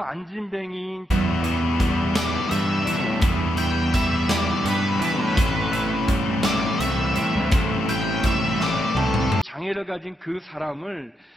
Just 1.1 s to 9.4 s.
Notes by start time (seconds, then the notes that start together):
Already playing: E2 E3
1.10 G3 B3 E4
1.43 E3 G3 B3 E4, closed hi-hat
1.79 E3 G3 B3 E4, kick, closed hi-hat
2.15 E3 G3 B3 E4 D5, snare, closed hi-hat
2.49 G2 E3 G3 B3 E4 E5, closed hi-hat
2.85 E3 D4, closed hi-hat
3.04 A2
3.21 E2 E3 G3 B3 E4, kick, closed hi-hat
3.57 E3 G3 B3 E4 G5, closed hi-hat
3.93 E3 G3 B3 E4 E5, kick, closed hi-hat
4.29 E3 G3 B3 E4 D5, snare, closed hi-hat
4.64 G2 E3 G3 B3 E4 B4, closed hi-hat
5.01 E3 D4, closed hi-hat
5.19 A2
5.36 A1 A2 E3 A3 C4 E4, kick, closed hi-hat
5.72 A2 E3 A3 C4 E4, closed hi-hat
6.07 A2 E3 G3 A3 C4 E4, kick, closed hi-hat
6.43 A2 E3 A3 C4 E4 D5, snare, closed hi-hat
6.79 C2 A2 E3 G3 A3 C4 E4 E5, closed hi-hat
7.16 A2 C4, closed hi-hat
7.35 D2
7.52 A1 A2 E3 A3 C4 E4, kick, closed hi-hat
7.86 A2 E3 A3 C4 E4 G5, closed hi-hat
8.23 A2 E3 G3 A3 C4 E4 E5, kick, closed hi-hat
8.58 A2 E3 A3 C4 E4, snare
8.63 D5
8.94 C2 A2 E3 G3 A3 C4 E4 A4, high tom
9.14 mid tom
9.32 A2 C4, mid tom